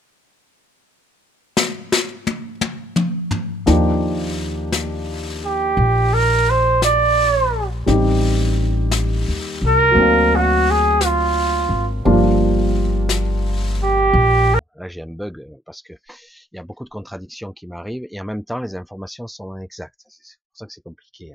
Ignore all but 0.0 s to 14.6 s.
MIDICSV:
0, 0, Header, 1, 5, 480
1, 0, Start_track
1, 0, Key_signature, -3, "major"
1, 0, Tempo, 1048951
1, 1676, Time_signature, 4, 2, 24, 8
1, 4078, Tempo, 1041667
1, 6695, End_track
2, 0, Start_track
2, 0, Title_t, "Trumpet"
2, 0, Program_c, 0, 56
2, 2494, Note_on_c, 0, 67, 67
2, 2808, Note_on_c, 0, 70, 68
2, 2814, Note_off_c, 0, 67, 0
2, 2973, Note_on_c, 0, 72, 65
2, 2980, Note_off_c, 0, 70, 0
2, 3126, Note_off_c, 0, 72, 0
2, 3131, Note_on_c, 0, 74, 75
2, 3505, Note_off_c, 0, 74, 0
2, 4424, Note_on_c, 0, 70, 83
2, 4744, Note_on_c, 0, 66, 70
2, 4751, Note_off_c, 0, 70, 0
2, 4904, Note_on_c, 0, 68, 72
2, 4911, Note_off_c, 0, 66, 0
2, 5063, Note_on_c, 0, 65, 60
2, 5070, Note_off_c, 0, 68, 0
2, 5451, Note_off_c, 0, 65, 0
2, 6342, Note_on_c, 0, 67, 75
2, 6671, Note_on_c, 0, 70, 67
2, 6678, Note_off_c, 0, 67, 0
2, 6695, Note_off_c, 0, 70, 0
2, 6695, End_track
3, 0, Start_track
3, 0, Title_t, "Grand piano"
3, 0, Program_c, 1, 0
3, 1675, Note_on_c, 1, 53, 43
3, 1676, Note_on_c, 1, 58, 40
3, 1680, Note_on_c, 1, 62, 39
3, 1681, Note_on_c, 1, 63, 40
3, 1682, Note_on_c, 1, 67, 48
3, 1766, Control_c, 1, 64, 127
3, 3598, Note_off_c, 1, 63, 0
3, 3598, Note_on_c, 1, 55, 40
3, 3599, Note_off_c, 1, 67, 0
3, 3600, Note_off_c, 1, 53, 0
3, 3600, Note_off_c, 1, 58, 0
3, 3602, Note_off_c, 1, 62, 0
3, 3602, Note_on_c, 1, 60, 35
3, 3605, Note_on_c, 1, 63, 40
3, 3605, Note_on_c, 1, 67, 46
3, 3606, Control_c, 1, 64, 0
3, 3680, Control_c, 1, 64, 127
3, 4539, Note_on_c, 1, 54, 45
3, 4552, Note_on_c, 1, 58, 40
3, 4556, Note_off_c, 1, 60, 0
3, 4559, Note_off_c, 1, 55, 0
3, 4563, Note_off_c, 1, 63, 0
3, 4563, Note_off_c, 1, 67, 0
3, 4563, Note_on_c, 1, 60, 38
3, 4566, Control_c, 1, 64, 0
3, 4578, Note_on_c, 1, 62, 39
3, 4589, Note_on_c, 1, 77, 50
3, 4661, Control_c, 1, 64, 127
3, 5512, Note_off_c, 1, 54, 0
3, 5518, Note_off_c, 1, 58, 0
3, 5522, Note_off_c, 1, 62, 0
3, 5523, Note_off_c, 1, 60, 0
3, 5524, Note_on_c, 1, 53, 50
3, 5525, Note_on_c, 1, 55, 44
3, 5527, Note_on_c, 1, 58, 47
3, 5528, Control_c, 1, 64, 0
3, 5529, Note_on_c, 1, 62, 45
3, 5531, Note_on_c, 1, 65, 54
3, 5536, Note_off_c, 1, 77, 0
3, 5615, Control_c, 1, 64, 127
3, 6695, Note_off_c, 1, 53, 0
3, 6695, Note_off_c, 1, 55, 0
3, 6695, Note_off_c, 1, 58, 0
3, 6695, Note_off_c, 1, 62, 0
3, 6695, Note_off_c, 1, 65, 0
3, 6695, End_track
4, 0, Start_track
4, 0, Title_t, "Upright bass"
4, 0, Program_c, 2, 32
4, 1681, Note_on_c, 2, 39, 67
4, 2623, Note_off_c, 2, 39, 0
4, 2640, Note_on_c, 2, 34, 72
4, 3582, Note_off_c, 2, 34, 0
4, 3603, Note_on_c, 2, 33, 67
4, 4223, Note_off_c, 2, 33, 0
4, 4249, Note_on_c, 2, 39, 50
4, 4394, Note_off_c, 2, 39, 0
4, 4403, Note_on_c, 2, 36, 54
4, 4551, Note_off_c, 2, 36, 0
4, 4560, Note_on_c, 2, 38, 66
4, 5339, Note_off_c, 2, 38, 0
4, 5358, Note_on_c, 2, 32, 55
4, 5511, Note_off_c, 2, 32, 0
4, 5526, Note_on_c, 2, 31, 69
4, 6463, Note_off_c, 2, 31, 0
4, 6485, Note_on_c, 2, 34, 73
4, 6695, Note_off_c, 2, 34, 0
4, 6695, End_track
5, 0, Start_track
5, 0, Title_t, "Drums"
5, 718, Note_on_c, 9, 38, 58
5, 763, Note_off_c, 9, 38, 0
5, 880, Note_on_c, 9, 38, 61
5, 926, Note_off_c, 9, 38, 0
5, 1038, Note_on_c, 9, 48, 63
5, 1084, Note_off_c, 9, 48, 0
5, 1196, Note_on_c, 9, 48, 69
5, 1241, Note_off_c, 9, 48, 0
5, 1355, Note_on_c, 9, 47, 64
5, 1400, Note_off_c, 9, 47, 0
5, 1514, Note_on_c, 9, 43, 71
5, 1560, Note_off_c, 9, 43, 0
5, 1678, Note_on_c, 9, 25, 32
5, 1678, Note_on_c, 9, 38, 24
5, 1724, Note_off_c, 9, 38, 0
5, 2162, Note_off_c, 9, 25, 0
5, 2162, Note_on_c, 9, 25, 31
5, 2162, Note_on_c, 9, 38, 37
5, 2162, Note_on_c, 9, 44, 43
5, 2208, Note_off_c, 9, 38, 0
5, 2208, Note_off_c, 9, 44, 0
5, 2641, Note_off_c, 9, 25, 0
5, 2641, Note_on_c, 9, 25, 32
5, 3122, Note_off_c, 9, 25, 0
5, 3122, Note_on_c, 9, 25, 33
5, 3122, Note_on_c, 9, 38, 40
5, 3122, Note_on_c, 9, 44, 54
5, 3167, Note_off_c, 9, 38, 0
5, 3167, Note_off_c, 9, 44, 0
5, 3603, Note_off_c, 9, 25, 0
5, 3603, Note_on_c, 9, 25, 34
5, 3603, Note_on_c, 9, 38, 22
5, 3649, Note_off_c, 9, 38, 0
5, 4079, Note_off_c, 9, 25, 0
5, 4079, Note_on_c, 9, 25, 36
5, 4079, Note_on_c, 9, 38, 40
5, 4079, Note_on_c, 9, 44, 41
5, 4125, Note_off_c, 9, 38, 0
5, 4125, Note_off_c, 9, 44, 0
5, 4564, Note_off_c, 9, 25, 0
5, 4564, Note_on_c, 9, 25, 33
5, 5044, Note_off_c, 9, 25, 0
5, 5044, Note_on_c, 9, 25, 31
5, 5044, Note_on_c, 9, 38, 39
5, 5044, Note_on_c, 9, 44, 43
5, 5090, Note_off_c, 9, 38, 0
5, 5090, Note_off_c, 9, 44, 0
5, 5527, Note_off_c, 9, 25, 0
5, 5527, Note_on_c, 9, 25, 28
5, 6004, Note_off_c, 9, 25, 0
5, 6004, Note_on_c, 9, 25, 35
5, 6004, Note_on_c, 9, 38, 36
5, 6004, Note_on_c, 9, 44, 45
5, 6050, Note_off_c, 9, 38, 0
5, 6050, Note_off_c, 9, 44, 0
5, 6481, Note_off_c, 9, 25, 0
5, 6481, Note_on_c, 9, 25, 27
5, 6695, Note_off_c, 9, 25, 0
5, 6695, End_track
0, 0, End_of_file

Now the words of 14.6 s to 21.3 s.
là j'ai un bug euh, parce que il y a beaucoup de contradictions qui m'arrivent et en même temps les informations sont inexactes. C'est pour ça que c'est compliqué.